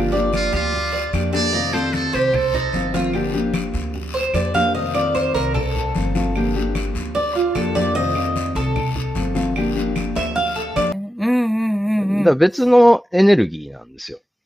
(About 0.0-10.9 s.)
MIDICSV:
0, 0, Header, 1, 7, 480
1, 0, Start_track
1, 0, Key_signature, -2, "minor"
1, 0, Tempo, 401338
1, 1837, Time_signature, 4, 2, 24, 8
1, 13065, End_track
2, 0, Start_track
2, 0, Title_t, "Cuban tres"
2, 0, Program_c, 0, 25
2, 0, Note_on_c, 0, 65, 76
2, 138, Note_off_c, 0, 65, 0
2, 143, Note_on_c, 0, 74, 72
2, 615, Note_off_c, 0, 74, 0
2, 631, Note_on_c, 0, 67, 82
2, 1099, Note_off_c, 0, 67, 0
2, 1106, Note_on_c, 0, 74, 71
2, 1577, Note_off_c, 0, 74, 0
2, 1587, Note_on_c, 0, 69, 82
2, 1825, Note_off_c, 0, 69, 0
2, 1826, Note_on_c, 0, 63, 78
2, 2064, Note_off_c, 0, 63, 0
2, 2070, Note_on_c, 0, 69, 74
2, 2539, Note_off_c, 0, 69, 0
2, 2550, Note_on_c, 0, 72, 82
2, 3019, Note_off_c, 0, 72, 0
2, 3043, Note_on_c, 0, 63, 81
2, 3506, Note_off_c, 0, 63, 0
2, 3519, Note_on_c, 0, 65, 79
2, 3751, Note_off_c, 0, 65, 0
2, 4950, Note_on_c, 0, 72, 86
2, 5186, Note_off_c, 0, 72, 0
2, 5193, Note_on_c, 0, 74, 77
2, 5428, Note_off_c, 0, 74, 0
2, 5435, Note_on_c, 0, 77, 103
2, 5669, Note_off_c, 0, 77, 0
2, 5676, Note_on_c, 0, 75, 85
2, 5909, Note_off_c, 0, 75, 0
2, 5915, Note_on_c, 0, 74, 92
2, 6149, Note_off_c, 0, 74, 0
2, 6155, Note_on_c, 0, 72, 82
2, 6387, Note_off_c, 0, 72, 0
2, 6392, Note_on_c, 0, 70, 87
2, 6625, Note_off_c, 0, 70, 0
2, 6630, Note_on_c, 0, 69, 84
2, 8025, Note_off_c, 0, 69, 0
2, 8548, Note_on_c, 0, 74, 93
2, 8785, Note_off_c, 0, 74, 0
2, 8793, Note_on_c, 0, 65, 67
2, 9027, Note_off_c, 0, 65, 0
2, 9030, Note_on_c, 0, 69, 85
2, 9265, Note_off_c, 0, 69, 0
2, 9271, Note_on_c, 0, 74, 101
2, 9504, Note_off_c, 0, 74, 0
2, 9509, Note_on_c, 0, 75, 110
2, 10184, Note_off_c, 0, 75, 0
2, 10239, Note_on_c, 0, 69, 91
2, 11388, Note_off_c, 0, 69, 0
2, 12154, Note_on_c, 0, 76, 101
2, 12381, Note_off_c, 0, 76, 0
2, 12386, Note_on_c, 0, 77, 99
2, 12622, Note_off_c, 0, 77, 0
2, 12625, Note_on_c, 0, 69, 74
2, 12862, Note_off_c, 0, 69, 0
2, 12870, Note_on_c, 0, 74, 87
2, 13065, Note_off_c, 0, 74, 0
2, 13065, End_track
3, 0, Start_track
3, 0, Title_t, "Muted trumpet"
3, 0, Program_c, 1, 59
3, 430, Note_on_c, 1, 65, 95
3, 638, Note_off_c, 1, 65, 0
3, 658, Note_on_c, 1, 65, 99
3, 1319, Note_off_c, 1, 65, 0
3, 1607, Note_on_c, 1, 74, 120
3, 2075, Note_on_c, 1, 72, 98
3, 2093, Note_off_c, 1, 74, 0
3, 2314, Note_on_c, 1, 69, 98
3, 2332, Note_off_c, 1, 72, 0
3, 2568, Note_on_c, 1, 67, 86
3, 2586, Note_off_c, 1, 69, 0
3, 2814, Note_on_c, 1, 69, 85
3, 2832, Note_off_c, 1, 67, 0
3, 3526, Note_off_c, 1, 69, 0
3, 13065, End_track
4, 0, Start_track
4, 0, Title_t, "Nylon-string guitar"
4, 0, Program_c, 2, 24
4, 0, Note_on_c, 2, 50, 72
4, 0, Note_on_c, 2, 53, 75
4, 0, Note_on_c, 2, 58, 76
4, 0, Note_on_c, 2, 62, 76
4, 0, Note_on_c, 2, 67, 74
4, 140, Note_off_c, 2, 67, 0
4, 145, Note_off_c, 2, 62, 0
4, 149, Note_off_c, 2, 50, 0
4, 151, Note_off_c, 2, 53, 0
4, 154, Note_off_c, 2, 58, 0
4, 154, Note_on_c, 2, 67, 67
4, 159, Note_on_c, 2, 62, 61
4, 171, Note_on_c, 2, 58, 59
4, 178, Note_on_c, 2, 53, 60
4, 866, Note_off_c, 2, 67, 0
4, 868, Note_off_c, 2, 62, 0
4, 874, Note_off_c, 2, 58, 0
4, 878, Note_off_c, 2, 53, 0
4, 1349, Note_on_c, 2, 53, 46
4, 1361, Note_on_c, 2, 58, 52
4, 1365, Note_on_c, 2, 62, 55
4, 1374, Note_on_c, 2, 67, 54
4, 1576, Note_off_c, 2, 67, 0
4, 1583, Note_off_c, 2, 53, 0
4, 1584, Note_off_c, 2, 62, 0
4, 1589, Note_off_c, 2, 58, 0
4, 1590, Note_on_c, 2, 67, 63
4, 1598, Note_on_c, 2, 62, 65
4, 1610, Note_on_c, 2, 58, 59
4, 1615, Note_on_c, 2, 53, 60
4, 1824, Note_off_c, 2, 67, 0
4, 1828, Note_off_c, 2, 62, 0
4, 1832, Note_on_c, 2, 48, 74
4, 1833, Note_off_c, 2, 53, 0
4, 1834, Note_off_c, 2, 58, 0
4, 1838, Note_on_c, 2, 51, 79
4, 1841, Note_on_c, 2, 57, 71
4, 1849, Note_on_c, 2, 60, 74
4, 1858, Note_on_c, 2, 65, 79
4, 2056, Note_off_c, 2, 65, 0
4, 2065, Note_off_c, 2, 48, 0
4, 2068, Note_off_c, 2, 51, 0
4, 2068, Note_off_c, 2, 60, 0
4, 2069, Note_off_c, 2, 57, 0
4, 2070, Note_on_c, 2, 65, 65
4, 2083, Note_on_c, 2, 60, 64
4, 2089, Note_on_c, 2, 57, 59
4, 2097, Note_on_c, 2, 51, 58
4, 2771, Note_off_c, 2, 57, 0
4, 2773, Note_off_c, 2, 51, 0
4, 2777, Note_off_c, 2, 60, 0
4, 2779, Note_off_c, 2, 65, 0
4, 3273, Note_on_c, 2, 51, 48
4, 3283, Note_on_c, 2, 57, 47
4, 3289, Note_on_c, 2, 60, 54
4, 3294, Note_on_c, 2, 65, 50
4, 3499, Note_off_c, 2, 65, 0
4, 3506, Note_off_c, 2, 51, 0
4, 3509, Note_off_c, 2, 60, 0
4, 3511, Note_off_c, 2, 57, 0
4, 3514, Note_on_c, 2, 65, 72
4, 3524, Note_on_c, 2, 60, 62
4, 3530, Note_on_c, 2, 57, 68
4, 3536, Note_on_c, 2, 51, 55
4, 3746, Note_off_c, 2, 65, 0
4, 3748, Note_on_c, 2, 50, 69
4, 3751, Note_off_c, 2, 60, 0
4, 3752, Note_off_c, 2, 51, 0
4, 3754, Note_off_c, 2, 57, 0
4, 3757, Note_on_c, 2, 53, 69
4, 3761, Note_on_c, 2, 58, 76
4, 3769, Note_on_c, 2, 62, 72
4, 3771, Note_on_c, 2, 67, 77
4, 3975, Note_off_c, 2, 67, 0
4, 3983, Note_off_c, 2, 50, 0
4, 3987, Note_off_c, 2, 53, 0
4, 3988, Note_off_c, 2, 62, 0
4, 3989, Note_off_c, 2, 58, 0
4, 3990, Note_on_c, 2, 67, 70
4, 4002, Note_on_c, 2, 62, 72
4, 4008, Note_on_c, 2, 58, 63
4, 4014, Note_on_c, 2, 53, 55
4, 4704, Note_off_c, 2, 67, 0
4, 4709, Note_off_c, 2, 58, 0
4, 4710, Note_off_c, 2, 62, 0
4, 4714, Note_off_c, 2, 53, 0
4, 5190, Note_on_c, 2, 53, 45
4, 5199, Note_on_c, 2, 58, 50
4, 5204, Note_on_c, 2, 62, 49
4, 5211, Note_on_c, 2, 67, 50
4, 5421, Note_off_c, 2, 67, 0
4, 5424, Note_off_c, 2, 53, 0
4, 5429, Note_off_c, 2, 58, 0
4, 5431, Note_off_c, 2, 62, 0
4, 5436, Note_on_c, 2, 67, 65
4, 5444, Note_on_c, 2, 62, 63
4, 5447, Note_on_c, 2, 58, 64
4, 5457, Note_on_c, 2, 53, 58
4, 5667, Note_off_c, 2, 67, 0
4, 5671, Note_off_c, 2, 62, 0
4, 5673, Note_off_c, 2, 58, 0
4, 5674, Note_on_c, 2, 48, 66
4, 5677, Note_off_c, 2, 53, 0
4, 5685, Note_on_c, 2, 51, 65
4, 5687, Note_on_c, 2, 57, 74
4, 5693, Note_on_c, 2, 60, 74
4, 5700, Note_on_c, 2, 65, 71
4, 5898, Note_off_c, 2, 65, 0
4, 5905, Note_off_c, 2, 60, 0
4, 5906, Note_off_c, 2, 48, 0
4, 5911, Note_off_c, 2, 51, 0
4, 5912, Note_off_c, 2, 57, 0
4, 5912, Note_on_c, 2, 65, 73
4, 5920, Note_on_c, 2, 60, 69
4, 5926, Note_on_c, 2, 57, 62
4, 5931, Note_on_c, 2, 51, 61
4, 6629, Note_off_c, 2, 60, 0
4, 6632, Note_off_c, 2, 57, 0
4, 6634, Note_off_c, 2, 51, 0
4, 6648, Note_off_c, 2, 65, 0
4, 7121, Note_on_c, 2, 51, 46
4, 7129, Note_on_c, 2, 57, 54
4, 7138, Note_on_c, 2, 60, 53
4, 7142, Note_on_c, 2, 65, 56
4, 7345, Note_off_c, 2, 65, 0
4, 7349, Note_off_c, 2, 51, 0
4, 7353, Note_off_c, 2, 57, 0
4, 7353, Note_off_c, 2, 60, 0
4, 7360, Note_on_c, 2, 65, 76
4, 7367, Note_on_c, 2, 60, 67
4, 7377, Note_on_c, 2, 57, 65
4, 7380, Note_on_c, 2, 51, 61
4, 7588, Note_off_c, 2, 65, 0
4, 7592, Note_off_c, 2, 60, 0
4, 7597, Note_off_c, 2, 57, 0
4, 7599, Note_off_c, 2, 51, 0
4, 7601, Note_on_c, 2, 50, 74
4, 7610, Note_on_c, 2, 53, 74
4, 7615, Note_on_c, 2, 58, 76
4, 7620, Note_on_c, 2, 67, 79
4, 7621, Note_on_c, 2, 62, 78
4, 7829, Note_off_c, 2, 50, 0
4, 7831, Note_off_c, 2, 67, 0
4, 7833, Note_off_c, 2, 53, 0
4, 7836, Note_off_c, 2, 58, 0
4, 7836, Note_off_c, 2, 62, 0
4, 7846, Note_on_c, 2, 67, 70
4, 7851, Note_on_c, 2, 62, 63
4, 7859, Note_on_c, 2, 58, 55
4, 7863, Note_on_c, 2, 53, 60
4, 8551, Note_off_c, 2, 67, 0
4, 8553, Note_off_c, 2, 58, 0
4, 8554, Note_off_c, 2, 62, 0
4, 8562, Note_off_c, 2, 53, 0
4, 9035, Note_on_c, 2, 53, 50
4, 9046, Note_on_c, 2, 58, 50
4, 9054, Note_on_c, 2, 62, 52
4, 9055, Note_on_c, 2, 67, 53
4, 9262, Note_off_c, 2, 67, 0
4, 9265, Note_off_c, 2, 62, 0
4, 9266, Note_off_c, 2, 53, 0
4, 9271, Note_off_c, 2, 58, 0
4, 9277, Note_on_c, 2, 67, 74
4, 9279, Note_on_c, 2, 62, 68
4, 9292, Note_on_c, 2, 58, 59
4, 9294, Note_on_c, 2, 53, 57
4, 9506, Note_off_c, 2, 67, 0
4, 9508, Note_off_c, 2, 62, 0
4, 9513, Note_off_c, 2, 53, 0
4, 9513, Note_on_c, 2, 48, 73
4, 9514, Note_off_c, 2, 58, 0
4, 9518, Note_on_c, 2, 51, 75
4, 9524, Note_on_c, 2, 57, 74
4, 9528, Note_on_c, 2, 60, 77
4, 9531, Note_on_c, 2, 65, 78
4, 9743, Note_off_c, 2, 65, 0
4, 9745, Note_off_c, 2, 48, 0
4, 9747, Note_off_c, 2, 51, 0
4, 9750, Note_off_c, 2, 57, 0
4, 9752, Note_off_c, 2, 60, 0
4, 9758, Note_on_c, 2, 65, 69
4, 9772, Note_on_c, 2, 60, 69
4, 9778, Note_on_c, 2, 57, 56
4, 9779, Note_on_c, 2, 51, 57
4, 10458, Note_off_c, 2, 51, 0
4, 10464, Note_off_c, 2, 57, 0
4, 10464, Note_off_c, 2, 60, 0
4, 10478, Note_off_c, 2, 65, 0
4, 10948, Note_on_c, 2, 51, 51
4, 10958, Note_on_c, 2, 57, 51
4, 10963, Note_on_c, 2, 60, 55
4, 10967, Note_on_c, 2, 65, 49
4, 11166, Note_off_c, 2, 65, 0
4, 11173, Note_off_c, 2, 60, 0
4, 11180, Note_off_c, 2, 57, 0
4, 11180, Note_on_c, 2, 65, 74
4, 11182, Note_off_c, 2, 51, 0
4, 11187, Note_on_c, 2, 60, 65
4, 11194, Note_on_c, 2, 57, 64
4, 11205, Note_on_c, 2, 51, 53
4, 11417, Note_off_c, 2, 65, 0
4, 11421, Note_off_c, 2, 60, 0
4, 11424, Note_off_c, 2, 57, 0
4, 11430, Note_off_c, 2, 51, 0
4, 11434, Note_on_c, 2, 50, 70
4, 11439, Note_on_c, 2, 53, 69
4, 11446, Note_on_c, 2, 58, 74
4, 11449, Note_on_c, 2, 62, 74
4, 11456, Note_on_c, 2, 67, 81
4, 11652, Note_off_c, 2, 67, 0
4, 11660, Note_off_c, 2, 62, 0
4, 11664, Note_off_c, 2, 50, 0
4, 11666, Note_off_c, 2, 58, 0
4, 11667, Note_off_c, 2, 53, 0
4, 11667, Note_on_c, 2, 67, 75
4, 11675, Note_on_c, 2, 62, 67
4, 11680, Note_on_c, 2, 58, 65
4, 11686, Note_on_c, 2, 53, 63
4, 12380, Note_off_c, 2, 67, 0
4, 12383, Note_off_c, 2, 58, 0
4, 12384, Note_off_c, 2, 62, 0
4, 12393, Note_off_c, 2, 53, 0
4, 12863, Note_on_c, 2, 53, 50
4, 12874, Note_on_c, 2, 58, 47
4, 12877, Note_on_c, 2, 62, 49
4, 12886, Note_on_c, 2, 67, 53
4, 13065, Note_off_c, 2, 53, 0
4, 13065, Note_off_c, 2, 58, 0
4, 13065, Note_off_c, 2, 62, 0
4, 13065, Note_off_c, 2, 67, 0
4, 13065, End_track
5, 0, Start_track
5, 0, Title_t, "Upright bass"
5, 0, Program_c, 3, 32
5, 0, Note_on_c, 3, 31, 85
5, 562, Note_off_c, 3, 31, 0
5, 633, Note_on_c, 3, 38, 97
5, 1307, Note_off_c, 3, 38, 0
5, 1353, Note_on_c, 3, 41, 86
5, 2483, Note_off_c, 3, 41, 0
5, 2552, Note_on_c, 3, 36, 84
5, 3227, Note_off_c, 3, 36, 0
5, 3275, Note_on_c, 3, 31, 81
5, 4405, Note_off_c, 3, 31, 0
5, 4470, Note_on_c, 3, 38, 97
5, 5146, Note_off_c, 3, 38, 0
5, 5185, Note_on_c, 3, 41, 86
5, 6319, Note_off_c, 3, 41, 0
5, 6390, Note_on_c, 3, 36, 89
5, 7066, Note_off_c, 3, 36, 0
5, 7116, Note_on_c, 3, 31, 88
5, 8244, Note_off_c, 3, 31, 0
5, 8308, Note_on_c, 3, 38, 93
5, 8984, Note_off_c, 3, 38, 0
5, 9035, Note_on_c, 3, 41, 92
5, 10163, Note_off_c, 3, 41, 0
5, 10227, Note_on_c, 3, 36, 92
5, 10903, Note_off_c, 3, 36, 0
5, 10946, Note_on_c, 3, 31, 91
5, 12077, Note_off_c, 3, 31, 0
5, 12154, Note_on_c, 3, 38, 94
5, 12825, Note_off_c, 3, 38, 0
5, 12870, Note_on_c, 3, 41, 86
5, 13065, Note_off_c, 3, 41, 0
5, 13065, End_track
6, 0, Start_track
6, 0, Title_t, "Muted nylon-string guitar strokes"
6, 882, Note_on_c, 9, 29, 62
6, 1001, Note_off_c, 9, 29, 0
6, 2783, Note_on_c, 9, 29, 54
6, 2903, Note_off_c, 9, 29, 0
6, 4717, Note_on_c, 9, 29, 65
6, 4837, Note_off_c, 9, 29, 0
6, 6641, Note_on_c, 9, 29, 60
6, 6761, Note_off_c, 9, 29, 0
6, 8560, Note_on_c, 9, 29, 69
6, 8680, Note_off_c, 9, 29, 0
6, 10471, Note_on_c, 9, 29, 62
6, 10591, Note_off_c, 9, 29, 0
6, 12393, Note_on_c, 9, 29, 58
6, 12513, Note_off_c, 9, 29, 0
6, 13065, End_track
7, 0, Start_track
7, 0, Title_t, "Drums"
7, 165, Note_on_c, 9, 63, 33
7, 284, Note_off_c, 9, 63, 0
7, 390, Note_on_c, 9, 73, 69
7, 402, Note_on_c, 9, 63, 100
7, 403, Note_on_c, 9, 75, 71
7, 509, Note_off_c, 9, 73, 0
7, 521, Note_off_c, 9, 63, 0
7, 523, Note_off_c, 9, 75, 0
7, 625, Note_on_c, 9, 73, 69
7, 745, Note_off_c, 9, 73, 0
7, 868, Note_on_c, 9, 74, 71
7, 883, Note_on_c, 9, 63, 37
7, 987, Note_off_c, 9, 74, 0
7, 1002, Note_off_c, 9, 63, 0
7, 1123, Note_on_c, 9, 63, 36
7, 1242, Note_off_c, 9, 63, 0
7, 1353, Note_on_c, 9, 73, 68
7, 1358, Note_on_c, 9, 63, 78
7, 1362, Note_on_c, 9, 75, 68
7, 1473, Note_off_c, 9, 73, 0
7, 1478, Note_off_c, 9, 63, 0
7, 1482, Note_off_c, 9, 75, 0
7, 1596, Note_on_c, 9, 73, 74
7, 1715, Note_off_c, 9, 73, 0
7, 1830, Note_on_c, 9, 74, 68
7, 1841, Note_on_c, 9, 63, 35
7, 1949, Note_off_c, 9, 74, 0
7, 1961, Note_off_c, 9, 63, 0
7, 2074, Note_on_c, 9, 75, 66
7, 2082, Note_on_c, 9, 63, 35
7, 2193, Note_off_c, 9, 75, 0
7, 2202, Note_off_c, 9, 63, 0
7, 2307, Note_on_c, 9, 73, 72
7, 2320, Note_on_c, 9, 63, 60
7, 2427, Note_off_c, 9, 73, 0
7, 2440, Note_off_c, 9, 63, 0
7, 2545, Note_on_c, 9, 73, 63
7, 2557, Note_on_c, 9, 63, 36
7, 2665, Note_off_c, 9, 73, 0
7, 2677, Note_off_c, 9, 63, 0
7, 2781, Note_on_c, 9, 74, 74
7, 2794, Note_on_c, 9, 75, 61
7, 2799, Note_on_c, 9, 63, 39
7, 2799, Note_on_c, 9, 64, 90
7, 2901, Note_off_c, 9, 74, 0
7, 2914, Note_off_c, 9, 75, 0
7, 2918, Note_off_c, 9, 63, 0
7, 2918, Note_off_c, 9, 64, 0
7, 3031, Note_on_c, 9, 63, 33
7, 3031, Note_on_c, 9, 64, 74
7, 3150, Note_off_c, 9, 63, 0
7, 3150, Note_off_c, 9, 64, 0
7, 3265, Note_on_c, 9, 73, 69
7, 3273, Note_on_c, 9, 63, 84
7, 3385, Note_off_c, 9, 73, 0
7, 3392, Note_off_c, 9, 63, 0
7, 3516, Note_on_c, 9, 73, 71
7, 3519, Note_on_c, 9, 63, 78
7, 3635, Note_off_c, 9, 73, 0
7, 3638, Note_off_c, 9, 63, 0
7, 3749, Note_on_c, 9, 75, 72
7, 3750, Note_on_c, 9, 74, 69
7, 3756, Note_on_c, 9, 63, 38
7, 3869, Note_off_c, 9, 75, 0
7, 3870, Note_off_c, 9, 74, 0
7, 3876, Note_off_c, 9, 63, 0
7, 3995, Note_on_c, 9, 63, 34
7, 4114, Note_off_c, 9, 63, 0
7, 4229, Note_on_c, 9, 63, 104
7, 4230, Note_on_c, 9, 73, 73
7, 4235, Note_on_c, 9, 75, 70
7, 4348, Note_off_c, 9, 63, 0
7, 4349, Note_off_c, 9, 73, 0
7, 4355, Note_off_c, 9, 75, 0
7, 4470, Note_on_c, 9, 73, 64
7, 4589, Note_off_c, 9, 73, 0
7, 4711, Note_on_c, 9, 74, 76
7, 4718, Note_on_c, 9, 63, 37
7, 4831, Note_off_c, 9, 74, 0
7, 4837, Note_off_c, 9, 63, 0
7, 4961, Note_on_c, 9, 63, 35
7, 5081, Note_off_c, 9, 63, 0
7, 5187, Note_on_c, 9, 75, 66
7, 5197, Note_on_c, 9, 73, 73
7, 5202, Note_on_c, 9, 63, 79
7, 5307, Note_off_c, 9, 75, 0
7, 5316, Note_off_c, 9, 73, 0
7, 5322, Note_off_c, 9, 63, 0
7, 5432, Note_on_c, 9, 73, 71
7, 5437, Note_on_c, 9, 63, 71
7, 5551, Note_off_c, 9, 73, 0
7, 5557, Note_off_c, 9, 63, 0
7, 5675, Note_on_c, 9, 63, 38
7, 5682, Note_on_c, 9, 74, 75
7, 5795, Note_off_c, 9, 63, 0
7, 5801, Note_off_c, 9, 74, 0
7, 5913, Note_on_c, 9, 75, 70
7, 5924, Note_on_c, 9, 63, 33
7, 6032, Note_off_c, 9, 75, 0
7, 6043, Note_off_c, 9, 63, 0
7, 6157, Note_on_c, 9, 73, 71
7, 6160, Note_on_c, 9, 63, 62
7, 6276, Note_off_c, 9, 73, 0
7, 6280, Note_off_c, 9, 63, 0
7, 6396, Note_on_c, 9, 73, 69
7, 6402, Note_on_c, 9, 63, 35
7, 6516, Note_off_c, 9, 73, 0
7, 6522, Note_off_c, 9, 63, 0
7, 6638, Note_on_c, 9, 74, 77
7, 6639, Note_on_c, 9, 75, 69
7, 6646, Note_on_c, 9, 63, 39
7, 6646, Note_on_c, 9, 64, 90
7, 6758, Note_off_c, 9, 74, 0
7, 6759, Note_off_c, 9, 75, 0
7, 6765, Note_off_c, 9, 63, 0
7, 6765, Note_off_c, 9, 64, 0
7, 6887, Note_on_c, 9, 63, 35
7, 6887, Note_on_c, 9, 64, 69
7, 7007, Note_off_c, 9, 63, 0
7, 7007, Note_off_c, 9, 64, 0
7, 7113, Note_on_c, 9, 73, 67
7, 7121, Note_on_c, 9, 63, 84
7, 7233, Note_off_c, 9, 73, 0
7, 7241, Note_off_c, 9, 63, 0
7, 7356, Note_on_c, 9, 73, 77
7, 7358, Note_on_c, 9, 63, 84
7, 7476, Note_off_c, 9, 73, 0
7, 7478, Note_off_c, 9, 63, 0
7, 7594, Note_on_c, 9, 74, 72
7, 7601, Note_on_c, 9, 75, 72
7, 7606, Note_on_c, 9, 63, 36
7, 7714, Note_off_c, 9, 74, 0
7, 7721, Note_off_c, 9, 75, 0
7, 7725, Note_off_c, 9, 63, 0
7, 7839, Note_on_c, 9, 63, 35
7, 7959, Note_off_c, 9, 63, 0
7, 8074, Note_on_c, 9, 63, 97
7, 8074, Note_on_c, 9, 73, 69
7, 8074, Note_on_c, 9, 75, 70
7, 8193, Note_off_c, 9, 73, 0
7, 8193, Note_off_c, 9, 75, 0
7, 8194, Note_off_c, 9, 63, 0
7, 8313, Note_on_c, 9, 73, 67
7, 8432, Note_off_c, 9, 73, 0
7, 8556, Note_on_c, 9, 63, 37
7, 8556, Note_on_c, 9, 74, 73
7, 8676, Note_off_c, 9, 63, 0
7, 8676, Note_off_c, 9, 74, 0
7, 8799, Note_on_c, 9, 63, 33
7, 8918, Note_off_c, 9, 63, 0
7, 9030, Note_on_c, 9, 73, 65
7, 9036, Note_on_c, 9, 75, 69
7, 9037, Note_on_c, 9, 63, 81
7, 9149, Note_off_c, 9, 73, 0
7, 9156, Note_off_c, 9, 63, 0
7, 9156, Note_off_c, 9, 75, 0
7, 9278, Note_on_c, 9, 73, 73
7, 9281, Note_on_c, 9, 63, 71
7, 9397, Note_off_c, 9, 73, 0
7, 9401, Note_off_c, 9, 63, 0
7, 9510, Note_on_c, 9, 74, 65
7, 9511, Note_on_c, 9, 63, 35
7, 9630, Note_off_c, 9, 74, 0
7, 9631, Note_off_c, 9, 63, 0
7, 9753, Note_on_c, 9, 75, 62
7, 9754, Note_on_c, 9, 63, 37
7, 9872, Note_off_c, 9, 75, 0
7, 9873, Note_off_c, 9, 63, 0
7, 9995, Note_on_c, 9, 63, 62
7, 9995, Note_on_c, 9, 73, 76
7, 10114, Note_off_c, 9, 73, 0
7, 10115, Note_off_c, 9, 63, 0
7, 10230, Note_on_c, 9, 73, 66
7, 10235, Note_on_c, 9, 63, 38
7, 10350, Note_off_c, 9, 73, 0
7, 10354, Note_off_c, 9, 63, 0
7, 10473, Note_on_c, 9, 74, 74
7, 10475, Note_on_c, 9, 63, 38
7, 10475, Note_on_c, 9, 64, 86
7, 10477, Note_on_c, 9, 75, 68
7, 10593, Note_off_c, 9, 74, 0
7, 10595, Note_off_c, 9, 63, 0
7, 10595, Note_off_c, 9, 64, 0
7, 10597, Note_off_c, 9, 75, 0
7, 10707, Note_on_c, 9, 63, 37
7, 10707, Note_on_c, 9, 64, 67
7, 10826, Note_off_c, 9, 63, 0
7, 10826, Note_off_c, 9, 64, 0
7, 10945, Note_on_c, 9, 73, 64
7, 10954, Note_on_c, 9, 63, 82
7, 11065, Note_off_c, 9, 73, 0
7, 11074, Note_off_c, 9, 63, 0
7, 11187, Note_on_c, 9, 73, 75
7, 11195, Note_on_c, 9, 63, 78
7, 11306, Note_off_c, 9, 73, 0
7, 11314, Note_off_c, 9, 63, 0
7, 11431, Note_on_c, 9, 74, 76
7, 11434, Note_on_c, 9, 75, 78
7, 11446, Note_on_c, 9, 63, 36
7, 11551, Note_off_c, 9, 74, 0
7, 11554, Note_off_c, 9, 75, 0
7, 11566, Note_off_c, 9, 63, 0
7, 11681, Note_on_c, 9, 63, 34
7, 11801, Note_off_c, 9, 63, 0
7, 11907, Note_on_c, 9, 73, 71
7, 11910, Note_on_c, 9, 75, 67
7, 11916, Note_on_c, 9, 63, 95
7, 12027, Note_off_c, 9, 73, 0
7, 12030, Note_off_c, 9, 75, 0
7, 12035, Note_off_c, 9, 63, 0
7, 12146, Note_on_c, 9, 73, 62
7, 12266, Note_off_c, 9, 73, 0
7, 12389, Note_on_c, 9, 74, 74
7, 12402, Note_on_c, 9, 63, 39
7, 12509, Note_off_c, 9, 74, 0
7, 12522, Note_off_c, 9, 63, 0
7, 12643, Note_on_c, 9, 63, 33
7, 12763, Note_off_c, 9, 63, 0
7, 12873, Note_on_c, 9, 73, 73
7, 12877, Note_on_c, 9, 75, 67
7, 12879, Note_on_c, 9, 63, 83
7, 12993, Note_off_c, 9, 73, 0
7, 12997, Note_off_c, 9, 75, 0
7, 12999, Note_off_c, 9, 63, 0
7, 13065, End_track
0, 0, End_of_file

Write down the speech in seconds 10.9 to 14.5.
うんうんうんうん。だ別のエネルギーなんですよ。